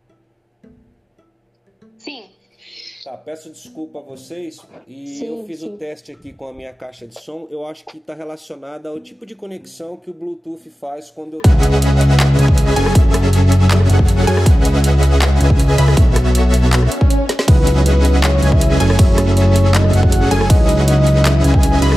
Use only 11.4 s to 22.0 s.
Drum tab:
RD |----------------|----------------|----------------|----------------|
HH |x-x-x-x-x-x-x-x-|x-x-x-x-x-x-x-x-|x-x-x-x-x-x-x-x-|x-x-x-x-x-x-x-x-|
CP |--------x-------|--------x-------|--------x-------|--------x-------|
SD |--------r------r|--r------r-----r|--------r------r|--r------r----oo|
BD |o----------o----|o----------o----|o----------o----|o----------o----|

RD |x---------------|x---------------|x---------------|
HH |x-x-x-x-x-x-x-x-|x-x-x-x-x-x-x-x-|x-x-x-x-x-x-x-x-|
CP |--------x-------|--------x-------|--------x-------|
SD |--------r------r|--r------r-----r|--------r------r|
BD |o----------o----|o----------o----|o----------o----|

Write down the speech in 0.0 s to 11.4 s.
Sim. Tá, peço desculpa a vocês e Sim, eu fiz sim. o teste aqui com a minha caixa de som. Eu acho que está relacionada ao tipo de conexão que o Bluetooth faz quando eu